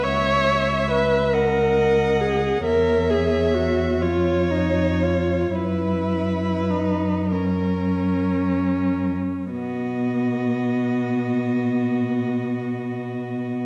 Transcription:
0, 0, Header, 1, 5, 480
1, 0, Start_track
1, 0, Key_signature, 5, "major"
1, 0, Tempo, 875912
1, 20, Time_signature, 6, 3, 24, 8
1, 1940, Tempo, 964630
1, 2420, Tempo, 1043478
1, 2900, Tempo, 1142857
1, 3380, Tempo, 1295896
1, 3860, Tempo, 1534527
1, 4340, Tempo, 1392111
1, 5763, End_track
2, 0, Start_track
2, 0, Title_t, "Violin"
2, 0, Program_c, 0, 40
2, 22, Note_on_c, 0, 76, 69
2, 736, Note_on_c, 0, 78, 59
2, 744, Note_off_c, 0, 76, 0
2, 1452, Note_off_c, 0, 78, 0
2, 1455, Note_on_c, 0, 76, 62
2, 2179, Note_on_c, 0, 73, 59
2, 2186, Note_off_c, 0, 76, 0
2, 2906, Note_on_c, 0, 71, 53
2, 2912, Note_off_c, 0, 73, 0
2, 3609, Note_off_c, 0, 71, 0
2, 3611, Note_on_c, 0, 70, 39
2, 3971, Note_off_c, 0, 70, 0
2, 4342, Note_on_c, 0, 66, 43
2, 5763, Note_off_c, 0, 66, 0
2, 5763, End_track
3, 0, Start_track
3, 0, Title_t, "Violin"
3, 0, Program_c, 1, 40
3, 19, Note_on_c, 1, 76, 56
3, 731, Note_on_c, 1, 75, 57
3, 739, Note_off_c, 1, 76, 0
3, 1441, Note_off_c, 1, 75, 0
3, 1444, Note_on_c, 1, 73, 58
3, 2159, Note_off_c, 1, 73, 0
3, 2177, Note_on_c, 1, 73, 53
3, 2903, Note_on_c, 1, 71, 53
3, 2909, Note_off_c, 1, 73, 0
3, 3608, Note_off_c, 1, 71, 0
3, 3611, Note_on_c, 1, 70, 44
3, 4226, Note_off_c, 1, 70, 0
3, 4341, Note_on_c, 1, 75, 42
3, 5763, Note_off_c, 1, 75, 0
3, 5763, End_track
4, 0, Start_track
4, 0, Title_t, "Viola"
4, 0, Program_c, 2, 41
4, 20, Note_on_c, 2, 73, 85
4, 491, Note_off_c, 2, 73, 0
4, 495, Note_on_c, 2, 71, 75
4, 732, Note_on_c, 2, 70, 75
4, 740, Note_off_c, 2, 71, 0
4, 1210, Note_on_c, 2, 68, 70
4, 1219, Note_off_c, 2, 70, 0
4, 1446, Note_off_c, 2, 68, 0
4, 1449, Note_on_c, 2, 70, 78
4, 1698, Note_on_c, 2, 68, 64
4, 1706, Note_off_c, 2, 70, 0
4, 1940, Note_on_c, 2, 66, 66
4, 1947, Note_off_c, 2, 68, 0
4, 2176, Note_on_c, 2, 65, 67
4, 2183, Note_off_c, 2, 66, 0
4, 2423, Note_on_c, 2, 63, 66
4, 2430, Note_off_c, 2, 65, 0
4, 2661, Note_on_c, 2, 65, 59
4, 2667, Note_off_c, 2, 63, 0
4, 2902, Note_off_c, 2, 65, 0
4, 2904, Note_on_c, 2, 64, 66
4, 3382, Note_on_c, 2, 63, 57
4, 3387, Note_off_c, 2, 64, 0
4, 3612, Note_on_c, 2, 61, 57
4, 3618, Note_off_c, 2, 63, 0
4, 4338, Note_off_c, 2, 61, 0
4, 4340, Note_on_c, 2, 59, 53
4, 5763, Note_off_c, 2, 59, 0
4, 5763, End_track
5, 0, Start_track
5, 0, Title_t, "Cello"
5, 0, Program_c, 3, 42
5, 22, Note_on_c, 3, 37, 51
5, 1429, Note_off_c, 3, 37, 0
5, 1454, Note_on_c, 3, 40, 51
5, 2177, Note_on_c, 3, 41, 51
5, 2185, Note_off_c, 3, 40, 0
5, 2898, Note_off_c, 3, 41, 0
5, 2900, Note_on_c, 3, 42, 48
5, 4224, Note_off_c, 3, 42, 0
5, 4339, Note_on_c, 3, 47, 37
5, 5763, Note_off_c, 3, 47, 0
5, 5763, End_track
0, 0, End_of_file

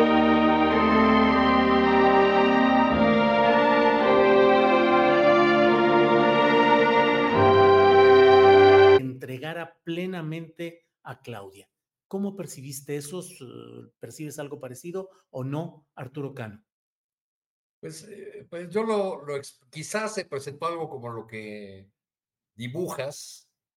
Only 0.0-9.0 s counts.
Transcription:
0, 0, Header, 1, 9, 480
1, 0, Start_track
1, 0, Key_signature, -2, "major"
1, 0, Tempo, 1104972
1, 1278, Time_signature, 4, 2, 24, 8
1, 1278, Tempo, 1083032
1, 2718, Tempo, 1165049
1, 3198, Tempo, 1092896
1, 3915, End_track
2, 0, Start_track
2, 0, Title_t, "Violin section"
2, 0, Program_c, 0, 48
2, 0, Note_on_c, 0, 79, 36
2, 304, Note_off_c, 0, 79, 0
2, 317, Note_on_c, 0, 84, 40
2, 799, Note_on_c, 0, 82, 39
2, 801, Note_off_c, 0, 84, 0
2, 1276, Note_on_c, 0, 77, 38
2, 1277, Note_off_c, 0, 82, 0
2, 1512, Note_off_c, 0, 77, 0
2, 1520, Note_on_c, 0, 81, 44
2, 1758, Note_off_c, 0, 81, 0
2, 1760, Note_on_c, 0, 79, 42
2, 2236, Note_off_c, 0, 79, 0
2, 2236, Note_on_c, 0, 77, 42
2, 2719, Note_off_c, 0, 77, 0
2, 2722, Note_on_c, 0, 82, 45
2, 3200, Note_off_c, 0, 82, 0
2, 3203, Note_on_c, 0, 76, 46
2, 3915, Note_off_c, 0, 76, 0
2, 3915, End_track
3, 0, Start_track
3, 0, Title_t, "Cor anglais"
3, 0, Program_c, 1, 69
3, 0, Note_on_c, 1, 75, 36
3, 1254, Note_off_c, 1, 75, 0
3, 1273, Note_on_c, 1, 74, 42
3, 3120, Note_off_c, 1, 74, 0
3, 3190, Note_on_c, 1, 72, 44
3, 3434, Note_off_c, 1, 72, 0
3, 3441, Note_on_c, 1, 72, 42
3, 3675, Note_off_c, 1, 72, 0
3, 3689, Note_on_c, 1, 72, 41
3, 3915, Note_off_c, 1, 72, 0
3, 3915, End_track
4, 0, Start_track
4, 0, Title_t, "Violin section"
4, 0, Program_c, 2, 48
4, 0, Note_on_c, 2, 70, 51
4, 310, Note_on_c, 2, 69, 53
4, 315, Note_off_c, 2, 70, 0
4, 552, Note_on_c, 2, 67, 51
4, 555, Note_off_c, 2, 69, 0
4, 1273, Note_on_c, 2, 70, 61
4, 1275, Note_off_c, 2, 67, 0
4, 1745, Note_off_c, 2, 70, 0
4, 1759, Note_on_c, 2, 72, 54
4, 2233, Note_on_c, 2, 74, 62
4, 2236, Note_off_c, 2, 72, 0
4, 2471, Note_on_c, 2, 70, 61
4, 2474, Note_off_c, 2, 74, 0
4, 3194, Note_on_c, 2, 79, 78
4, 3196, Note_off_c, 2, 70, 0
4, 3915, Note_off_c, 2, 79, 0
4, 3915, End_track
5, 0, Start_track
5, 0, Title_t, "Viola section"
5, 0, Program_c, 3, 48
5, 0, Note_on_c, 3, 63, 47
5, 305, Note_off_c, 3, 63, 0
5, 319, Note_on_c, 3, 60, 46
5, 1279, Note_off_c, 3, 60, 0
5, 1282, Note_on_c, 3, 58, 36
5, 1520, Note_off_c, 3, 58, 0
5, 1520, Note_on_c, 3, 62, 41
5, 1758, Note_off_c, 3, 62, 0
5, 1762, Note_on_c, 3, 67, 54
5, 1994, Note_off_c, 3, 67, 0
5, 2004, Note_on_c, 3, 65, 44
5, 2722, Note_off_c, 3, 65, 0
5, 2722, Note_on_c, 3, 62, 50
5, 3191, Note_off_c, 3, 62, 0
5, 3198, Note_on_c, 3, 58, 47
5, 3440, Note_on_c, 3, 60, 48
5, 3443, Note_off_c, 3, 58, 0
5, 3677, Note_on_c, 3, 62, 53
5, 3679, Note_off_c, 3, 60, 0
5, 3915, Note_off_c, 3, 62, 0
5, 3915, End_track
6, 0, Start_track
6, 0, Title_t, "French horn section"
6, 0, Program_c, 4, 60
6, 0, Note_on_c, 4, 58, 45
6, 308, Note_on_c, 4, 57, 41
6, 312, Note_off_c, 4, 58, 0
6, 548, Note_on_c, 4, 55, 44
6, 554, Note_off_c, 4, 57, 0
6, 1200, Note_off_c, 4, 55, 0
6, 1273, Note_on_c, 4, 58, 49
6, 1745, Note_off_c, 4, 58, 0
6, 1761, Note_on_c, 4, 60, 50
6, 2227, Note_off_c, 4, 60, 0
6, 2235, Note_on_c, 4, 62, 47
6, 2469, Note_on_c, 4, 58, 52
6, 2475, Note_off_c, 4, 62, 0
6, 3196, Note_off_c, 4, 58, 0
6, 3196, Note_on_c, 4, 67, 68
6, 3915, Note_off_c, 4, 67, 0
6, 3915, End_track
7, 0, Start_track
7, 0, Title_t, "Bassoon"
7, 0, Program_c, 5, 70
7, 0, Note_on_c, 5, 55, 37
7, 1258, Note_off_c, 5, 55, 0
7, 1276, Note_on_c, 5, 53, 40
7, 3123, Note_off_c, 5, 53, 0
7, 3193, Note_on_c, 5, 52, 44
7, 3435, Note_off_c, 5, 52, 0
7, 3437, Note_on_c, 5, 52, 42
7, 3673, Note_off_c, 5, 52, 0
7, 3677, Note_on_c, 5, 52, 46
7, 3912, Note_off_c, 5, 52, 0
7, 3915, End_track
8, 0, Start_track
8, 0, Title_t, "Cello section"
8, 0, Program_c, 6, 48
8, 0, Note_on_c, 6, 39, 37
8, 1257, Note_off_c, 6, 39, 0
8, 1275, Note_on_c, 6, 38, 39
8, 3197, Note_off_c, 6, 38, 0
8, 3197, Note_on_c, 6, 43, 43
8, 3915, Note_off_c, 6, 43, 0
8, 3915, End_track
9, 0, Start_track
9, 0, Title_t, "Double bass section"
9, 0, Program_c, 7, 48
9, 1271, Note_on_c, 7, 38, 41
9, 1736, Note_off_c, 7, 38, 0
9, 3197, Note_on_c, 7, 31, 47
9, 3662, Note_off_c, 7, 31, 0
9, 3915, End_track
0, 0, End_of_file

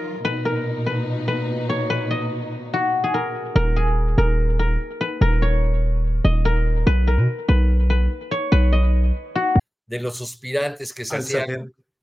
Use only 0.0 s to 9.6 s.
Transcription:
0, 0, Header, 1, 4, 480
1, 0, Start_track
1, 0, Key_signature, -6, "minor"
1, 0, Tempo, 413793
1, 284, Time_signature, 4, 2, 24, 8
1, 11133, End_track
2, 0, Start_track
2, 0, Title_t, "Guzheng"
2, 0, Program_c, 0, 107
2, 0, Note_on_c, 0, 70, 82
2, 0, Note_on_c, 0, 73, 74
2, 0, Note_on_c, 0, 75, 72
2, 286, Note_on_c, 0, 71, 109
2, 356, Note_off_c, 0, 70, 0
2, 524, Note_on_c, 0, 70, 77
2, 594, Note_off_c, 0, 71, 0
2, 824, Note_off_c, 0, 73, 0
2, 1002, Note_on_c, 0, 71, 73
2, 1071, Note_off_c, 0, 70, 0
2, 1478, Note_off_c, 0, 71, 0
2, 1482, Note_on_c, 0, 71, 79
2, 1633, Note_off_c, 0, 75, 0
2, 1965, Note_on_c, 0, 73, 85
2, 2199, Note_off_c, 0, 71, 0
2, 2203, Note_on_c, 0, 71, 99
2, 2442, Note_on_c, 0, 75, 80
2, 3173, Note_on_c, 0, 66, 87
2, 3523, Note_on_c, 0, 68, 79
2, 3644, Note_on_c, 0, 70, 83
2, 3713, Note_off_c, 0, 71, 0
2, 4121, Note_off_c, 0, 70, 0
2, 4125, Note_on_c, 0, 70, 118
2, 4183, Note_off_c, 0, 73, 0
2, 4361, Note_off_c, 0, 68, 0
2, 4366, Note_on_c, 0, 68, 83
2, 4512, Note_off_c, 0, 75, 0
2, 4843, Note_off_c, 0, 70, 0
2, 4847, Note_on_c, 0, 70, 90
2, 5323, Note_off_c, 0, 70, 0
2, 5328, Note_on_c, 0, 70, 79
2, 5808, Note_on_c, 0, 71, 87
2, 5878, Note_off_c, 0, 70, 0
2, 6000, Note_off_c, 0, 66, 0
2, 6050, Note_on_c, 0, 70, 100
2, 6119, Note_off_c, 0, 71, 0
2, 6288, Note_on_c, 0, 73, 77
2, 7003, Note_off_c, 0, 68, 0
2, 7244, Note_on_c, 0, 75, 74
2, 7479, Note_off_c, 0, 70, 0
2, 7484, Note_on_c, 0, 70, 90
2, 7966, Note_on_c, 0, 71, 112
2, 8036, Note_off_c, 0, 70, 0
2, 8206, Note_on_c, 0, 70, 78
2, 8275, Note_off_c, 0, 71, 0
2, 8506, Note_off_c, 0, 73, 0
2, 8682, Note_on_c, 0, 71, 78
2, 8751, Note_off_c, 0, 70, 0
2, 9158, Note_off_c, 0, 71, 0
2, 9163, Note_on_c, 0, 71, 82
2, 9313, Note_off_c, 0, 75, 0
2, 9643, Note_on_c, 0, 73, 87
2, 9876, Note_off_c, 0, 71, 0
2, 9881, Note_on_c, 0, 71, 102
2, 10121, Note_on_c, 0, 75, 81
2, 10852, Note_on_c, 0, 66, 85
2, 11133, Note_off_c, 0, 66, 0
2, 11133, Note_off_c, 0, 71, 0
2, 11133, Note_off_c, 0, 73, 0
2, 11133, Note_off_c, 0, 75, 0
2, 11133, End_track
3, 0, Start_track
3, 0, Title_t, "String section"
3, 0, Program_c, 1, 48
3, 0, Note_on_c, 1, 51, 81
3, 0, Note_on_c, 1, 54, 75
3, 0, Note_on_c, 1, 65, 88
3, 246, Note_off_c, 1, 51, 0
3, 246, Note_off_c, 1, 54, 0
3, 246, Note_off_c, 1, 65, 0
3, 287, Note_on_c, 1, 46, 74
3, 287, Note_on_c, 1, 47, 82
3, 287, Note_on_c, 1, 63, 89
3, 4087, Note_off_c, 1, 46, 0
3, 4087, Note_off_c, 1, 47, 0
3, 4087, Note_off_c, 1, 63, 0
3, 11133, End_track
4, 0, Start_track
4, 0, Title_t, "808-style bass"
4, 0, Program_c, 2, 38
4, 4126, Note_on_c, 2, 27, 111
4, 4816, Note_off_c, 2, 27, 0
4, 4846, Note_on_c, 2, 27, 104
4, 5537, Note_off_c, 2, 27, 0
4, 6046, Note_on_c, 2, 27, 111
4, 7199, Note_off_c, 2, 27, 0
4, 7246, Note_on_c, 2, 27, 101
4, 7936, Note_off_c, 2, 27, 0
4, 7965, Note_on_c, 2, 35, 107
4, 8325, Note_on_c, 2, 47, 101
4, 8342, Note_off_c, 2, 35, 0
4, 8439, Note_off_c, 2, 47, 0
4, 8685, Note_on_c, 2, 35, 103
4, 9376, Note_off_c, 2, 35, 0
4, 9884, Note_on_c, 2, 35, 112
4, 10575, Note_off_c, 2, 35, 0
4, 11085, Note_on_c, 2, 35, 103
4, 11133, Note_off_c, 2, 35, 0
4, 11133, End_track
0, 0, End_of_file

